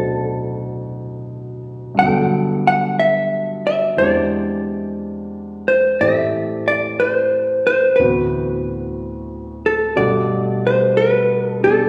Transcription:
Already playing: D2 A2 B2 C3 E3 F#3 A3 D4 A4 B4 C5
1.95 G2 D3
1.99 F#3 B3 G5
2.06 A4
2.51 F#5
2.67 F#5
2.99 E5
3.67 E5
3.97 E2 E3 G#3 C4 D4 D5
4.02 G4
5.15 C5
5.68 C5
6.01 A2 E3 A3 C4 G4 E5
6.68 D5
7.00 C5
7.67 C5
7.96 D2 E3 B4
8.00 A2 B3 C4 F#4
9.66 A4
9.96 G2 B2 G3 A3 D5 F#5
10.67 C5
10.97 B4
11.51 A4
11.61 A3 B3 D4 G4 A4

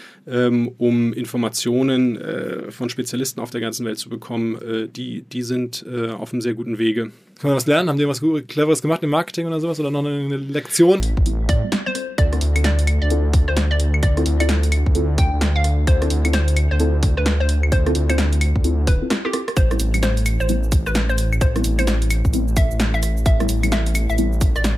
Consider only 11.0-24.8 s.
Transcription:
Already playing: A1 G3 B3 C4 E4
11.03 open hi-hat
11.17 A1, kick
11.26 G3 B3 C4 E4, closed hi-hat
11.49 A2 D5, kick, open hi-hat
11.63 G3 B3 C4 E4
11.72 G3 B3 C4 D4, snare, closed hi-hat
11.86 G3 B3 C4 E4 C5
11.95 C4 E4 F4 A4, cross-stick, open hi-hat
12.18 D2 D5, kick, closed hi-hat
12.33 C4 E4 F4 A4, cross-stick, closed hi-hat
12.41 D2, open hi-hat
12.56 C4 E4 F4 A4, closed hi-hat, claves
12.64 D5, snare, closed hi-hat
12.79 closed hi-hat
12.87 open hi-hat, claves
13.02 D2 D5
13.10 C4 E4 F4 A4, closed hi-hat
13.33 kick, open hi-hat
13.48 D2 C5, cross-stick
13.57 snare, closed hi-hat
13.71 D5
13.80 open hi-hat
13.94 claves
14.03 D2 D5, kick, closed hi-hat
14.17 C4 E4 F4 A4, cross-stick, closed hi-hat
14.26 D2, open hi-hat
14.40 C4 E4 F4 A4 D5, closed hi-hat, claves
14.49 snare, closed hi-hat
14.63 closed hi-hat
14.72 open hi-hat, claves
14.86 D2, kick
14.95 C4 E4 F4 A4, closed hi-hat
15.18 G5, kick, open hi-hat
15.33 D2
15.41 snare, closed hi-hat
15.56 F5
15.64 cross-stick, open hi-hat
15.87 D2 C5, kick, closed hi-hat
16.02 C4 E4 F4 A4, cross-stick, closed hi-hat
16.10 D2, open hi-hat
16.25 C4 E4 F4 A4, closed hi-hat, claves
16.33 C5, snare, closed hi-hat
16.48 closed hi-hat
16.57 open hi-hat, claves
16.71 D2 C5
16.80 C4 E4 F4 A4, closed hi-hat
17.03 kick, open hi-hat
17.17 D2 B4, cross-stick
17.26 snare, closed hi-hat
17.40 C5
17.49 open hi-hat
17.63 claves
17.72 D2 C5, kick, closed hi-hat
17.86 C4 E4 F4 A4, cross-stick, closed hi-hat
17.95 D2, open hi-hat
18.09 C4 E4 F4 A4 C5, closed hi-hat, claves
18.18 snare, closed hi-hat
18.33 closed hi-hat
18.41 open hi-hat, claves
18.56 D2, kick
18.64 C4 E4 F4 A4, closed hi-hat
18.87 D1 B4, kick, open hi-hat
19.02 C4 E4 F4 A4
19.10 C4 E4 F4 G4, cross-stick, snare, closed hi-hat
19.25 C4 E4 F4 G4 A4, cross-stick
19.33 C4 E4 F4 A4, cross-stick, open hi-hat
19.48 cross-stick, closed hi-hat
19.57 A1 C5, kick, closed hi-hat, shaker
19.71 G3 B3 C4 E4, cross-stick, closed hi-hat, shaker
19.80 A1, open hi-hat, shaker
19.94 G3 B3 C4 E4, closed hi-hat, claves, shaker
20.03 C5, snare, closed hi-hat, shaker
20.17 closed hi-hat, shaker
20.26 open hi-hat, claves, shaker
20.40 A1 C5, shaker
20.49 G3 B3 C4 E4, closed hi-hat, shaker
20.63 shaker
20.72 kick, open hi-hat, shaker
20.86 A1 B4, cross-stick, shaker
20.95 snare, closed hi-hat, shaker
21.09 C5, shaker
21.18 open hi-hat, shaker
21.33 claves, shaker
21.41 A1 C5, kick, closed hi-hat, shaker
21.56 G3 B3 C4 E4, cross-stick, closed hi-hat, shaker
21.64 A1, open hi-hat, shaker
21.79 G3 B3 C4 E4 C5, closed hi-hat, claves, shaker
21.87 snare, closed hi-hat, shaker
22.02 closed hi-hat, shaker
22.10 open hi-hat, claves, shaker
22.25 A1, kick, shaker
22.33 G3 B3 C4 E4, closed hi-hat, shaker
22.48 shaker
22.56 E5, kick, open hi-hat, shaker
22.71 A1, shaker
22.80 snare, closed hi-hat, shaker
22.94 E5, shaker
23.03 cross-stick, open hi-hat, shaker
23.17 shaker
23.26 A1 E5, kick, closed hi-hat, shaker
23.40 G3 B3 C4 E4, cross-stick, closed hi-hat, shaker
23.49 A1, open hi-hat, shaker
23.63 G3 B3 C4 E4, closed hi-hat, claves, shaker
23.72 E5, snare, closed hi-hat, shaker
23.86 closed hi-hat, shaker
23.95 open hi-hat, claves, shaker
24.09 A1 E5, shaker
24.18 G3 B3 C4 E4, closed hi-hat, shaker
24.33 shaker
24.41 kick, open hi-hat, shaker
24.56 A1 D5, cross-stick, shaker
24.64 snare, closed hi-hat, shaker

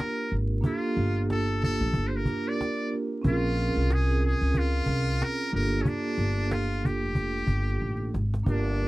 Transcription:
Already playing: A#3 D4 F4 G4 A#4
0.00 cajon slap
0.32 G#1, cajon slap
0.61 A#3 D4 F4, cajon bass
0.65 F4 G4 A4
0.97 G1
1.30 A4, cajon slap
1.63 A4, cajon bass
1.81 A#1
1.93 G1, cajon bass
2.08 C5
2.13 A#4, cajon slap
2.25 A#3 D4 F4 G4 A#4, cajon bass
2.48 D5
2.61 cajon slap
2.93 cajon slap
3.21 A#1 C4 C#4 F4, cajon bass
3.26 F4 G#4 A#4
3.57 cajon slap
3.76 C2
3.90 G#4, cajon slap
4.26 G#4
4.41 C#2
4.54 F4, cajon bass
4.86 C2, cajon bass
5.22 A#4, cajon slap
5.50 G1 A#3 D4 F4
5.55 G4 A4 A#4
5.82 C#4, cajon bass
5.88 D4
6.18 G1
6.51 F4, cajon slap
6.85 G4, cajon bass
7.02 F1
7.15 cajon bass
7.47 G1, cajon bass
7.80 A1, cajon slap
8.14 G#1, cajon slap
8.34 cajon slap
8.43 G1 A#3 D4 F4, cajon bass
8.48 D4 G4 A#4
8.80 cajon slap

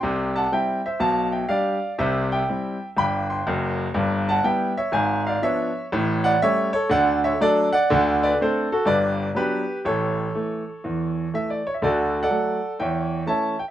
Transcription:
Already playing: G5 C6
0.03 C2 C3
0.36 F#5 A5
0.52 G3 C4 E4 E5 G5
0.86 C5 E5
1.00 B1 B2 F5 A5
1.32 E5 G5
1.49 G3 D4 G4 D5 F5
1.98 C2 C3 C5 E5
2.32 E5 G5
2.49 G3 C4 E4
2.97 G1 G2 G5 B5
3.30 G5 C6
3.47 F#1 F#2
3.94 G1 G2
4.29 F#5 A5
4.44 G3 B3 E4 E5 G5
4.77 C#5 E5
4.92 G#1 G#2 F5 G#5
5.27 D5 F5
5.42 F3 B3 D4 C#5 E5
5.92 A1 A2
6.24 D5 F#5
6.42 G3 A3 C#4 C#5 E5
6.73 A4 C#5
6.89 D2 D3 D5 F#5
7.24 C#5 E5
7.41 F#3 A3 D4 A4 D5
7.73 D5 F#5
7.90 D2 D3
8.23 B4 D5
8.41 A3 C4 D4 A4 C5
8.72 F#4 A4
8.85 G1 G2 B4 D5
9.35 F#3 B3 D4 G4 B4
9.85 A1 A2 A4 C#5
10.35 E3 A3
10.84 E2 E3
11.33 E3 A3 E5
11.50 D5
11.67 C#5
11.74 E5
11.82 D2 D3 F#4 A4 D5
12.23 A4 D5 F#5
12.30 F#3 A3
12.79 E2 E3 C#5 E5 G5
13.26 E3 A3 C#4 C#5 E5 A5
13.59 G5

